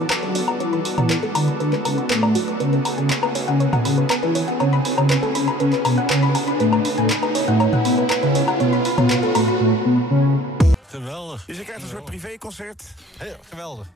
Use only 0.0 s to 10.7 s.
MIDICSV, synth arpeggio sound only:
0, 0, Header, 1, 2, 480
1, 0, Start_track
1, 0, Tempo, 500000
1, 578, Time_signature, 4, 2, 24, 8
1, 10315, End_track
2, 0, Start_track
2, 0, Title_t, "Synth arpeggio sound"
2, 0, Program_c, 0, 84
2, 100, Note_on_c, 0, 71, 84
2, 187, Note_off_c, 0, 71, 0
2, 220, Note_on_c, 0, 71, 79
2, 277, Note_off_c, 0, 71, 0
2, 340, Note_on_c, 0, 74, 79
2, 427, Note_off_c, 0, 74, 0
2, 461, Note_on_c, 0, 78, 78
2, 518, Note_off_c, 0, 78, 0
2, 580, Note_on_c, 0, 73, 78
2, 638, Note_off_c, 0, 73, 0
2, 700, Note_on_c, 0, 83, 100
2, 757, Note_off_c, 0, 83, 0
2, 819, Note_on_c, 0, 83, 75
2, 877, Note_off_c, 0, 83, 0
2, 940, Note_on_c, 0, 74, 75
2, 1026, Note_off_c, 0, 74, 0
2, 1058, Note_on_c, 0, 71, 93
2, 1117, Note_off_c, 0, 71, 0
2, 1179, Note_on_c, 0, 69, 98
2, 1214, Note_off_c, 0, 69, 0
2, 1298, Note_on_c, 0, 83, 103
2, 1357, Note_off_c, 0, 83, 0
2, 1418, Note_on_c, 0, 83, 74
2, 1476, Note_off_c, 0, 83, 0
2, 1537, Note_on_c, 0, 71, 78
2, 1573, Note_off_c, 0, 71, 0
2, 1659, Note_on_c, 0, 71, 81
2, 1717, Note_off_c, 0, 71, 0
2, 1777, Note_on_c, 0, 71, 77
2, 1866, Note_off_c, 0, 71, 0
2, 1898, Note_on_c, 0, 83, 74
2, 1956, Note_off_c, 0, 83, 0
2, 2018, Note_on_c, 0, 71, 85
2, 2077, Note_off_c, 0, 71, 0
2, 2138, Note_on_c, 0, 74, 98
2, 2196, Note_off_c, 0, 74, 0
2, 2258, Note_on_c, 0, 66, 100
2, 2347, Note_off_c, 0, 66, 0
2, 2379, Note_on_c, 0, 86, 76
2, 2437, Note_off_c, 0, 86, 0
2, 2498, Note_on_c, 0, 71, 81
2, 2557, Note_off_c, 0, 71, 0
2, 2618, Note_on_c, 0, 71, 75
2, 2676, Note_off_c, 0, 71, 0
2, 2737, Note_on_c, 0, 83, 76
2, 2796, Note_off_c, 0, 83, 0
2, 2858, Note_on_c, 0, 80, 74
2, 2916, Note_off_c, 0, 80, 0
2, 2978, Note_on_c, 0, 83, 80
2, 3037, Note_off_c, 0, 83, 0
2, 3100, Note_on_c, 0, 71, 75
2, 3157, Note_off_c, 0, 71, 0
2, 3218, Note_on_c, 0, 73, 75
2, 3306, Note_off_c, 0, 73, 0
2, 3338, Note_on_c, 0, 78, 97
2, 3396, Note_off_c, 0, 78, 0
2, 3457, Note_on_c, 0, 73, 85
2, 3516, Note_off_c, 0, 73, 0
2, 3579, Note_on_c, 0, 78, 101
2, 3666, Note_off_c, 0, 78, 0
2, 3697, Note_on_c, 0, 83, 75
2, 3756, Note_off_c, 0, 83, 0
2, 3818, Note_on_c, 0, 71, 77
2, 3905, Note_off_c, 0, 71, 0
2, 3936, Note_on_c, 0, 71, 83
2, 4026, Note_off_c, 0, 71, 0
2, 4059, Note_on_c, 0, 71, 76
2, 4117, Note_off_c, 0, 71, 0
2, 4177, Note_on_c, 0, 73, 77
2, 4266, Note_off_c, 0, 73, 0
2, 4300, Note_on_c, 0, 78, 76
2, 4357, Note_off_c, 0, 78, 0
2, 4418, Note_on_c, 0, 73, 84
2, 4477, Note_off_c, 0, 73, 0
2, 4539, Note_on_c, 0, 83, 106
2, 4597, Note_off_c, 0, 83, 0
2, 4657, Note_on_c, 0, 83, 74
2, 4716, Note_off_c, 0, 83, 0
2, 4778, Note_on_c, 0, 73, 79
2, 4865, Note_off_c, 0, 73, 0
2, 4895, Note_on_c, 0, 71, 99
2, 4956, Note_off_c, 0, 71, 0
2, 5018, Note_on_c, 0, 69, 101
2, 5053, Note_off_c, 0, 69, 0
2, 5136, Note_on_c, 0, 83, 99
2, 5196, Note_off_c, 0, 83, 0
2, 5258, Note_on_c, 0, 83, 77
2, 5316, Note_off_c, 0, 83, 0
2, 5377, Note_on_c, 0, 71, 84
2, 5413, Note_off_c, 0, 71, 0
2, 5498, Note_on_c, 0, 71, 80
2, 5556, Note_off_c, 0, 71, 0
2, 5616, Note_on_c, 0, 83, 78
2, 5676, Note_off_c, 0, 83, 0
2, 5737, Note_on_c, 0, 78, 102
2, 5825, Note_off_c, 0, 78, 0
2, 5857, Note_on_c, 0, 71, 85
2, 5946, Note_off_c, 0, 71, 0
2, 5978, Note_on_c, 0, 83, 101
2, 6036, Note_off_c, 0, 83, 0
2, 6096, Note_on_c, 0, 80, 78
2, 6156, Note_off_c, 0, 80, 0
2, 6218, Note_on_c, 0, 83, 76
2, 6253, Note_off_c, 0, 83, 0
2, 6337, Note_on_c, 0, 71, 83
2, 6396, Note_off_c, 0, 71, 0
2, 6458, Note_on_c, 0, 71, 76
2, 6516, Note_off_c, 0, 71, 0
2, 6576, Note_on_c, 0, 83, 77
2, 6636, Note_off_c, 0, 83, 0
2, 6698, Note_on_c, 0, 80, 79
2, 6756, Note_off_c, 0, 80, 0
2, 6816, Note_on_c, 0, 83, 78
2, 6876, Note_off_c, 0, 83, 0
2, 6937, Note_on_c, 0, 71, 78
2, 6996, Note_off_c, 0, 71, 0
2, 7056, Note_on_c, 0, 73, 76
2, 7146, Note_off_c, 0, 73, 0
2, 7179, Note_on_c, 0, 78, 99
2, 7237, Note_off_c, 0, 78, 0
2, 7298, Note_on_c, 0, 73, 82
2, 7357, Note_off_c, 0, 73, 0
2, 7419, Note_on_c, 0, 78, 104
2, 7505, Note_off_c, 0, 78, 0
2, 7536, Note_on_c, 0, 83, 74
2, 7596, Note_off_c, 0, 83, 0
2, 7658, Note_on_c, 0, 71, 77
2, 7745, Note_off_c, 0, 71, 0
2, 7776, Note_on_c, 0, 71, 81
2, 7866, Note_off_c, 0, 71, 0
2, 7899, Note_on_c, 0, 71, 79
2, 7957, Note_off_c, 0, 71, 0
2, 8018, Note_on_c, 0, 73, 78
2, 8106, Note_off_c, 0, 73, 0
2, 8138, Note_on_c, 0, 78, 81
2, 8196, Note_off_c, 0, 78, 0
2, 8257, Note_on_c, 0, 73, 80
2, 8316, Note_off_c, 0, 73, 0
2, 8379, Note_on_c, 0, 83, 104
2, 8437, Note_off_c, 0, 83, 0
2, 8498, Note_on_c, 0, 83, 78
2, 8557, Note_off_c, 0, 83, 0
2, 8620, Note_on_c, 0, 73, 77
2, 8706, Note_off_c, 0, 73, 0
2, 8738, Note_on_c, 0, 71, 96
2, 8797, Note_off_c, 0, 71, 0
2, 8860, Note_on_c, 0, 69, 101
2, 8894, Note_off_c, 0, 69, 0
2, 8978, Note_on_c, 0, 83, 98
2, 9037, Note_off_c, 0, 83, 0
2, 9099, Note_on_c, 0, 83, 78
2, 9157, Note_off_c, 0, 83, 0
2, 10178, Note_on_c, 0, 71, 83
2, 10178, Note_on_c, 0, 83, 57
2, 10237, Note_off_c, 0, 71, 0
2, 10237, Note_off_c, 0, 83, 0
2, 10315, End_track
0, 0, End_of_file